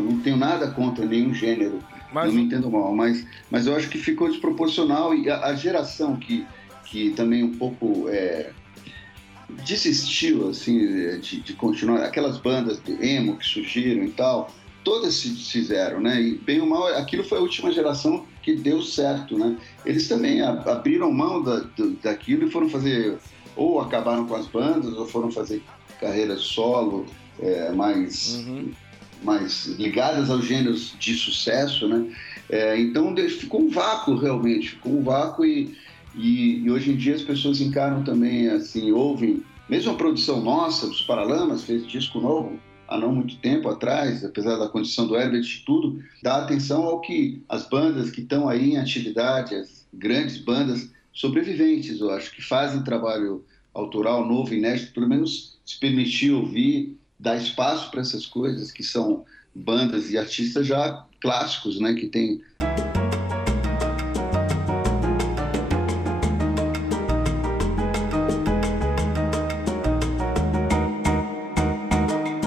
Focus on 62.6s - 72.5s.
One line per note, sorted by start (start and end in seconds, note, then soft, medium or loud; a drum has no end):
62.60 62.89 C#2 medium
62.60 62.89 E3 medium
62.60 62.89 E4 medium
62.60 62.89 E5 medium
62.60 high bongo soft
62.60 high conga soft
62.60 high timbale medium
62.60 maracas soft
62.77 high bongo medium
62.77 high conga loud
62.77 maracas medium
62.95 63.43 F#2 medium
62.95 63.24 A#3 medium
62.95 63.24 A#4 medium
62.95 63.24 C#5 medium
62.95 high bongo soft
62.95 high conga loud
62.95 high timbale medium
62.95 maracas soft
63.12 high bongo medium
63.12 high conga soft
63.12 high timbale medium
63.12 claves medium
63.12 maracas medium
63.29 63.58 A#3 medium
63.29 63.58 A#4 medium
63.29 63.59 C#5 medium
63.29 high bongo soft
63.29 high conga soft
63.29 maracas soft
63.47 64.27 B1 medium
63.47 high bongo medium
63.47 low bongo medium
63.47 high conga medium
63.47 high timbale loud
63.47 low timbale medium
63.47 claves medium
63.47 maracas medium
63.63 63.78 D#3 medium
63.63 63.79 D#4 medium
63.63 63.79 D#5 medium
63.63 high conga medium
63.63 high timbale medium
63.63 maracas soft
63.80 64.10 D#3 medium
63.80 64.10 D#4 medium
63.80 64.10 D#5 medium
63.80 high bongo medium
63.80 high conga soft
63.80 high timbale medium
63.80 maracas medium
63.98 high conga soft
63.98 high timbale medium
63.98 claves medium
63.98 maracas soft
64.15 64.31 F#3 medium
64.15 64.31 F#4 medium
64.15 64.31 A#4 medium
64.15 high bongo medium
64.15 high conga loud
64.15 maracas medium
64.32 64.81 F#2 medium
64.32 64.62 D#3 medium
64.32 64.62 D#4 medium
64.32 64.62 D#5 medium
64.32 high conga soft
64.32 high timbale medium
64.32 maracas soft
64.49 high bongo medium
64.49 high conga soft
64.49 low conga medium
64.49 high timbale medium
64.49 claves medium
64.49 maracas medium
64.67 64.96 F#3 medium
64.67 64.96 F#4 medium
64.67 64.96 A#4 medium
64.67 high conga soft
64.67 low conga medium
64.67 maracas soft
64.85 65.65 A#1 medium
64.85 high bongo medium
64.85 low bongo medium
64.85 high conga medium
64.85 high timbale medium
64.85 low timbale medium
64.85 maracas medium
65.02 65.31 F3 medium
65.02 65.31 F4 medium
65.02 65.31 G#4 medium
65.02 high conga medium
65.02 maracas soft
65.19 high bongo medium
65.19 high conga soft
65.19 high timbale loud
65.19 claves medium
65.19 maracas medium
65.37 65.65 D3 medium
65.37 65.65 D4 medium
65.37 65.66 D5 medium
65.37 high bongo soft
65.37 high conga soft
65.37 high timbale medium
65.37 maracas soft
65.54 high bongo medium
65.54 high conga loud
65.54 high timbale medium
65.54 maracas medium
65.71 66.19 F2 medium
65.71 66.00 F3 medium
65.71 66.00 F4 medium
65.71 66.00 G#4 medium
65.71 high bongo soft
65.71 high conga loud
65.71 high timbale medium
65.71 maracas soft
65.88 high bongo medium
65.88 high conga soft
65.88 low timbale medium
65.88 claves medium
65.88 maracas medium
66.05 66.34 F3 medium
66.05 66.34 F4 medium
66.05 66.34 G#4 medium
66.05 high bongo soft
66.05 high conga soft
66.05 low timbale medium
66.05 maracas soft
66.23 67.03 D#2 medium
66.23 high bongo medium
66.23 low bongo medium
66.23 high conga medium
66.23 low timbale medium
66.23 claves medium
66.23 maracas medium
66.40 66.54 D#3 medium
66.40 66.54 D#4 medium
66.40 66.54 D#5 medium
66.40 high conga medium
66.40 low timbale medium
66.40 maracas soft
66.57 66.85 D#3 medium
66.57 66.85 D#4 medium
66.57 66.86 D#5 medium
66.57 high bongo medium
66.57 high conga soft
66.57 high timbale medium
66.57 maracas medium
66.74 high conga soft
66.74 high timbale medium
66.74 claves medium
66.74 maracas soft
66.91 67.06 G3 medium
66.91 67.06 G4 medium
66.91 67.06 A#4 medium
66.91 high bongo medium
66.91 high conga loud
66.91 maracas medium
67.08 67.57 A#1 medium
67.08 67.37 D#3 medium
67.08 67.37 D#4 medium
67.08 67.37 D#5 medium
67.08 high conga soft
67.08 high timbale medium
67.08 maracas soft
67.26 high bongo medium
67.26 high conga soft
67.26 low conga medium
67.26 high timbale medium
67.26 claves medium
67.26 maracas medium
67.43 67.72 G3 medium
67.43 67.72 G4 medium
67.43 67.72 A#4 medium
67.43 high conga soft
67.43 maracas soft
67.60 68.41 F1 medium
67.60 high bongo medium
67.60 low bongo medium
67.60 high conga medium
67.60 high timbale medium
67.60 maracas medium
67.77 68.06 G#3 medium
67.77 68.06 G#4 medium
67.77 68.06 B4 medium
67.77 high conga medium
67.77 maracas soft
67.94 high bongo medium
67.94 high conga soft
67.94 high timbale loud
67.94 claves medium
67.94 maracas medium
68.11 68.41 D#3 medium
68.11 68.41 D#4 loud
68.11 68.41 D#5 medium
68.11 high bongo soft
68.11 high conga soft
68.11 high timbale medium
68.11 maracas soft
68.28 high bongo medium
68.28 high conga loud
68.28 maracas medium
68.46 68.79 E1 medium
68.46 68.75 G#3 medium
68.46 68.75 G#4 medium
68.46 68.75 B4 medium
68.46 high bongo soft
68.46 high conga loud
68.46 high timbale medium
68.46 maracas soft
68.63 high bongo medium
68.63 high conga soft
68.63 high timbale medium
68.63 claves medium
68.63 maracas medium
68.80 68.98 C#2 medium
68.80 69.09 G#3 medium
68.80 69.09 G#4 medium
68.80 69.09 B4 medium
68.80 high bongo soft
68.80 high conga soft
68.80 maracas soft
68.97 69.79 D#2 medium
68.97 high bongo medium
68.97 low bongo medium
68.97 high conga medium
68.97 high timbale medium
68.97 claves medium
68.97 maracas medium
69.15 69.30 D#3 medium
69.15 69.30 D#4 medium
69.15 69.30 D#5 medium
69.15 high conga medium
69.15 high timbale medium
69.15 maracas soft
69.33 69.61 D#3 medium
69.33 69.61 D#4 medium
69.33 69.62 D#5 medium
69.33 high bongo medium
69.33 high conga soft
69.33 high timbale medium
69.33 maracas medium
69.50 high conga soft
69.50 high timbale medium
69.50 claves medium
69.50 maracas soft
69.67 69.81 F#3 medium
69.67 69.81 F#4 medium
69.67 69.82 A#4 medium
69.67 high bongo medium
69.67 high conga loud
69.67 maracas medium
69.83 70.33 A#1 medium
69.83 70.12 D#3 medium
69.83 70.13 D#4 medium
69.83 70.13 D#5 medium
69.83 high conga soft
69.83 high timbale medium
69.83 maracas soft
70.01 high bongo medium
70.01 high conga soft
70.01 low conga medium
70.01 high timbale medium
70.01 claves medium
70.01 maracas medium
70.18 70.48 F#3 medium
70.18 70.48 F#4 medium
70.18 70.48 A#4 medium
70.18 high conga soft
70.18 maracas soft
70.36 70.69 D#2 medium
70.36 high bongo medium
70.36 low bongo medium
70.36 high conga medium
70.36 high timbale medium
70.36 low timbale medium
70.36 maracas medium
70.53 70.67 F#3 medium
70.53 70.68 F#4 medium
70.53 70.68 A#4 medium
70.53 high conga medium
70.53 maracas soft
70.70 70.84 D#2 loud
70.70 70.82 D#4 loud
70.70 70.82 F#4 loud
70.70 70.82 A#4 loud
70.70 low bongo medium
70.70 high conga loud
70.70 high timbale loud
70.70 claves loud
70.70 maracas medium
71.05 71.18 D#2 medium
71.05 71.17 D#4 loud
71.05 71.17 F#4 medium
71.05 71.17 A#4 medium
71.05 low bongo medium
71.05 high conga loud
71.05 high timbale loud
71.05 claves loud
71.05 maracas loud
71.57 71.70 D#2 loud
71.57 71.68 D#4 medium
71.57 71.68 F#4 loud
71.57 71.68 A#4 loud
71.57 low bongo loud
71.57 high conga medium
71.57 high timbale loud
71.57 claves loud
71.57 maracas loud
71.91 72.04 D#2 loud
71.91 72.02 D#4 loud
71.91 72.02 F#4 loud
71.91 72.02 A#4 loud
71.91 low bongo loud
71.91 high conga loud
71.91 high timbale medium
71.91 claves medium
71.91 maracas loud
72.08 72.37 D#3 medium
72.08 72.37 D#4 medium
72.08 72.37 D#5 medium
72.08 cowbell loud
72.08 high conga soft
72.08 low agogo medium
72.08 maracas medium
72.25 high conga soft
72.25 low agogo loud
72.25 claves medium
72.25 maracas soft
72.43 cowbell medium
72.43 high conga loud
72.43 maracas medium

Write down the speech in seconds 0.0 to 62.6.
Eu não tenho nada contra nenhum gênero, mas, não me entendo mal, mas, mas eu acho que ficou desproporcional e a, a geração que, que também um pouco é, desistiu assim de, de, continuar, aquelas bandas do emo que surgiram e tal, todas se fizeram, né? E bem ou mal, aquilo foi a última geração que deu certo, né? Eles também abriram mão da, daquilo e foram fazer ou acabaram com as bandas ou foram fazer carreiras solo é, mais, uhum. mais ligadas aos gêneros de sucesso, né? É, então ficou um vácuo realmente, ficou um vácuo e, e, e, hoje em dia as pessoas encaram também assim, ouvem, mesmo a produção nossa, os Paralamas fez disco novo há não muito tempo atrás, apesar da condição do Herbert e tudo, dá atenção ao que as bandas que estão aí em atividade, as grandes bandas, sobreviventes, eu acho, que fazem trabalho autoral novo, inédito, pelo menos se permitir ouvir, dar espaço para essas coisas que são bandas e artistas já clássicos, né, que tem